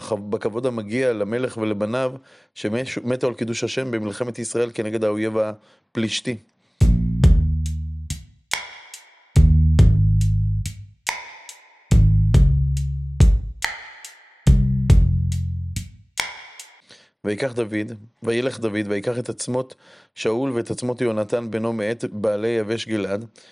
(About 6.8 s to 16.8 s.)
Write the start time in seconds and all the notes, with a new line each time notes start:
6.80 A#1, kick, closed hi-hat
7.24 D#2, kick, closed hi-hat
7.66 closed hi-hat
8.10 muted fingered electric bass stroke, closed hi-hat
8.51 finger snap, closed hi-hat
8.94 closed hi-hat
9.36 D#2, kick, closed hi-hat
9.79 G#1, kick, closed hi-hat
10.21 closed hi-hat
10.66 muted fingered electric bass stroke, closed hi-hat
11.07 finger snap, closed hi-hat
11.49 closed hi-hat
11.91 G#1, kick, closed hi-hat
12.34 C#2, kick, closed hi-hat
12.77 closed hi-hat
13.20 muted fingered electric bass stroke, kick, closed hi-hat
13.62 finger snap, closed hi-hat
14.05 closed hi-hat
14.47 C2, kick, closed hi-hat
14.90 F1, kick, closed hi-hat
15.32 closed hi-hat
15.76 muted fingered electric bass stroke, closed hi-hat
16.18 finger snap, closed hi-hat
16.60 closed hi-hat